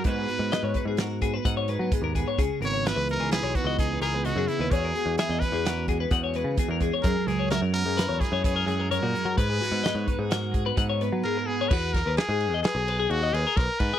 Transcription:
<<
  \new Staff \with { instrumentName = "Clean electric guitar" } { \time 5/4 \key e \lydian \tempo 4 = 129 b'16 gis'16 fis'8 dis''16 cis''16 b'16 gis'16 ais'8 gis'16 b'16 fis''16 cis''16 b'8 gis'16 ais'16 gis'16 cis''16 | gis'8 ais'16 cis''16 e''16 b'8 gis'16 b'16 cis''16 b'16 dis''8 b'16 ais'16 b'16 dis''16 gis'8 b'16 | cis''16 ais'16 gis'8 e''16 dis''16 b'16 gis'16 ais'8 gis'16 b'16 fis''16 cis''16 b'8 gis'16 ais'16 gis'16 cis''16 | gis'8 ais'16 cis''16 e''16 ais'8 gis'16 b'16 cis''16 ais'16 cis''8 ais'16 gis'16 ais'16 cis''16 fis'8 ais'16 |
b'16 gis'16 fis'8 dis''16 cis''16 b'16 gis'16 ais'8 gis'16 b'16 fis''16 cis''16 b'8 gis'16 ais'16 gis'16 cis''16 | fis'8 ais'16 b'16 ais'16 gis'8 dis''16 b'16 gis'16 b'16 gis'8 dis''16 b'16 ais'16 b'16 ais'8 gis'16 | }
  \new Staff \with { instrumentName = "Trumpet" } { \time 5/4 \key e \lydian b'2 r2. | r8 cis''8 b'8 ais'8 gis'8 fis'8 gis'8 gis'8 fis'8 e'8 | gis'4 gis'8 b'4 r2 r8 | ais'8 gis'8 ais'8 ais'4 gis'8 gis'4 ais'4 |
b'2 r2 ais'8 gis'8 | b'8 ais'8 gis'4 gis'4 fis'8 gis'8 ais'8 b'8 | }
  \new Staff \with { instrumentName = "Clean electric guitar" } { \time 5/4 \key e \lydian << { <gis b dis' fis'>8 b4 dis'8 fis'8 b8 dis'8 gis16 b8. b8 | r8 b4 dis'8 e'8 b8 dis'8 gis16 b8. b8 | <e gis cis' fis'>8 gis4 cis'8 fis'8 gis8 cis'8 gis4 gis8~ | gis8 gis4 b16 cis'16 e'8 gis8 b16 cis'16 gis4 gis8~ |
gis8 gis16 b8. dis'8 fis'8 gis16 b16 dis'8 b4 b8 | r1 r4 | } \\ { gis,4 gis2. gis,4 | cis4 e2. cis4 | e,4 e2. e,4 | fis,4 fis2. fis,4 |
gis,4 gis2. gis,4 | r1 r4 | } >> }
  \new Staff \with { instrumentName = "Picked electric bass" } { \clef bass \time 5/4 \key e \lydian gis,8 r16 gis,16 r16 gis,16 r16 gis,4~ gis,16 gis,8. fis16 r16 dis,8 r16 | cis,16 r16 gis,,8. cis,8 cis,8 b,,16 r16 cis,8. cis,8. fis,16 r16 dis,16 | e,8 r16 e,16 r16 e,16 r16 e,4~ e,16 e,8. cis16 r16 e,8 r16 | fis,16 r16 cis,8. fis,8 fis,8 e,16 r16 fis,8. fis,8. ais,16 r16 fis16 |
gis,8 r16 gis,16 r16 gis,16 r16 gis,4~ gis,16 gis,8. fis16 r4 | e,8. dis,16 r16 gis,8 e,16 r16 b,,8. dis,8 dis,16 r16 b,,16 r16 gis,16 r16 | }
  \new DrumStaff \with { instrumentName = "Drums" } \drummode { \time 5/4 <hh bd>8 hh8 <hh sn>8 <hh bd>8 <hh sn>8 <hh bd>8 <hh bd>8 hh8 <hh bd>8 <hh bd>8 | <hh bd>8 hh8 <hh sn>8 hh8 <hh sn>8 <hh bd>8 <hh bd>8 hh8 hh8 hh8 | <hh bd>8 hh8 <hh sn>8 <hh bd>8 <hh sn>8 <hh bd>8 <hh bd>8 hh8 <hh bd>8 <hh bd>8 | <hh bd>8 <hh sn>8 <hh sn>8 hh8 <hh sn>8 <hh bd sn>8 <hh bd>8 <hh sn>8 hh8 hh8 |
<hh bd>8 <hh sn>8 <hh sn>8 <hh bd>8 <hh sn>8 <hh bd>8 <hh bd>8 hh8 r4 | <cymc bd>8 <bd cymr sn>8 <cymr sn>8 cymr8 <cymr sn>8 cymr8 cymr8 cymr8 <bd cymr sn>8 <bd cymr>8 | }
>>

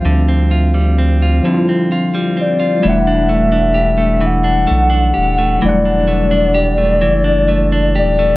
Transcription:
<<
  \new Staff \with { instrumentName = "Soft synth lead" } { \time 6/8 \key d \dorian \tempo 4. = 43 r2 r8 d''8 | e''4. fis''4. | d''2~ d''8 d''8 | }
  \new Staff \with { instrumentName = "Clean electric guitar" } { \time 6/8 \key d \dorian <d g c' f'>16 c'16 f'16 g16 c'16 f'16 d16 c'16 f'16 g16 c'16 f'16 | e16 d'16 a16 d'16 g'16 a16 e16 d'16 a16 d'16 g'16 a16 | e16 d'16 a16 d'16 g'16 a16 e16 d'16 a16 d'16 g'16 a16 | }
  \new Staff \with { instrumentName = "Tine electric piano" } { \time 6/8 \key d \dorian <f g c' e''>4. <f g c' e' f'>4. | <g a d' fis''>2. | <fis g a d' fis''>2. | }
  \new Staff \with { instrumentName = "Analog synth bass" } { \clef bass \time 6/8 \key d \dorian d,4. r4. | e,,2 b,,8 dis,,8 | e,,4. fis,,4 dis,,8 | }
>>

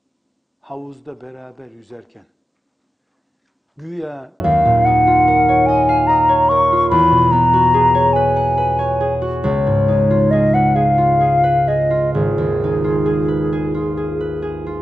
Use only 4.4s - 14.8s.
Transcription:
<<
  \new Staff \with { instrumentName = "Flute" } { \time 6/8 \key gis \minor \tempo 4. = 46 eis''8 fis''4 gis''8 ais''8 cis'''8 | b''8 ais''4 gis''4~ gis''16 r16 | cis''4 dis''16 fis''16 eis''4 dis''8 | gis'2~ gis'8 r8 | }
  \new Staff \with { instrumentName = "Harp" } { \time 6/8 \key gis \minor <dis, cis' fis' cis''>16 ais,16 dis'16 eis'16 ais'16 cis''16 dis''16 eis''16 dis''16 cis''16 ais'16 eis'16 | e,16 b,16 b16 fis'16 gis'16 cis''16 b'16 fis''16 b'16 cis''16 gis'16 fis'16 | cis,16 gis,16 dis'16 eis'16 gis'16 b'16 gis'16 eis'16 gis'16 b'16 gis'16 eis'16 | gis,,16 dis,16 dis'16 eis'16 gis'16 b'16 gis'16 eis'16 gis'16 b'16 gis'16 eis'16 | }
>>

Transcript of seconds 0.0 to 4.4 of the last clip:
havuzda beraber yüzerken güya